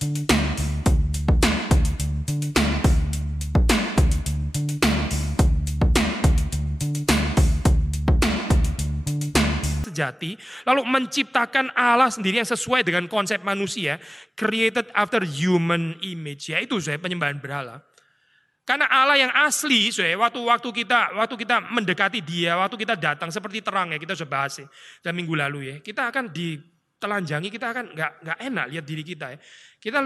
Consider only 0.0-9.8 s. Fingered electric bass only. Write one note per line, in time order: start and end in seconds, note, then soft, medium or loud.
0.02 0.22 D3 medium
0.30 0.50 D2 loud
0.58 0.79 D2 medium
0.86 1.54 D2 loud
1.71 1.92 D2 loud
2.00 2.20 D2 medium
2.28 2.48 D3 loud
2.56 2.76 D2 loud
2.84 3.56 D2 loud
3.98 4.18 D2 loud
4.26 4.47 D2 loud
4.55 4.75 D3 medium
4.83 5.03 D2 loud
5.11 5.32 D2 loud
5.39 6.06 D2 loud
6.24 6.44 D2 loud
6.53 6.73 D2 medium
6.81 7.01 D3 medium
7.09 7.29 D2 loud
7.37 7.58 D2 medium
7.66 8.33 D2 loud
8.50 8.71 D2 loud
8.78 8.99 D2 medium
9.06 9.27 D3 medium
9.35 9.55 D2 loud
9.63 9.84 D2 medium